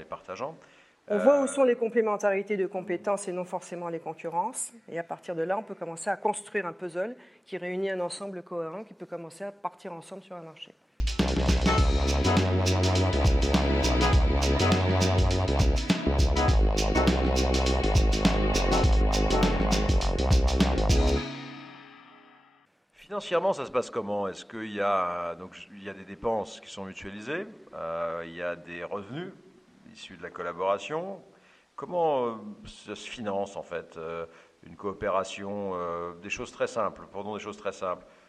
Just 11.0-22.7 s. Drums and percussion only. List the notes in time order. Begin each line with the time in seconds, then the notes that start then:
11.07 closed hi-hat, shekere
11.19 snare, shekere
11.28 closed hi-hat
11.36 snare, closed hi-hat
11.40 closed hi-hat
11.43 closed hi-hat
11.46 kick, snare, closed hi-hat
11.49 closed hi-hat, shekere
11.53 closed hi-hat
11.57 closed hi-hat
11.61 closed hi-hat
11.66 snare, closed hi-hat, shekere
11.78 kick, closed hi-hat, crash, shekere
12.08 shekere
12.25 closed hi-hat, shekere
12.37 snare, closed hi-hat, shekere
12.66 shekere
12.83 closed hi-hat, shekere
12.95 closed hi-hat, shekere
13.13 closed hi-hat
13.25 kick, shekere
13.42 closed hi-hat, shekere
13.54 snare, closed hi-hat, shekere
13.84 shekere
14.01 snare, closed hi-hat, shekere
14.13 kick, closed hi-hat, shekere
14.42 shekere
14.59 closed hi-hat, shekere
14.72 snare, closed hi-hat, shekere
14.89 snare
15.01 snare, shekere
15.18 kick, closed hi-hat, shekere
15.31 closed hi-hat, shekere
15.48 closed hi-hat
15.60 kick, snare, shekere
15.77 closed hi-hat, shekere
15.89 snare, closed hi-hat, shekere
16.19 kick, shekere
16.36 closed hi-hat, shekere
16.48 kick, snare, closed hi-hat, shekere
16.78 shekere
16.95 shekere
17.07 snare, closed hi-hat, shekere
17.25 snare
17.36 shekere
17.54 closed hi-hat, shekere
17.66 closed hi-hat, shekere
17.84 closed hi-hat
17.95 kick, shekere
18.12 closed hi-hat, shekere
18.25 snare, closed hi-hat, shekere
18.55 shekere
18.72 snare, closed hi-hat, shekere
18.78 closed hi-hat
18.84 kick, closed hi-hat, shekere
18.93 closed hi-hat
19.13 shekere
19.30 closed hi-hat, shekere
19.43 snare, closed hi-hat, shekere
19.60 snare
19.72 snare, shekere
19.89 kick, closed hi-hat, shekere
20.01 closed hi-hat, shekere
20.19 closed hi-hat
20.31 kick, snare, shekere
20.48 closed hi-hat, shekere
20.60 snare, closed hi-hat, shekere
20.78 closed hi-hat
20.89 kick, crash, shekere
21.07 shekere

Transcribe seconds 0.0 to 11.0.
partageant. On voit où sont les complémentarités de compétences et non forcément les concurrences. Et à partir de là, on peut commencer à construire un puzzle qui réunit un ensemble cohérent qui peut commencer à partir ensemble sur un marché.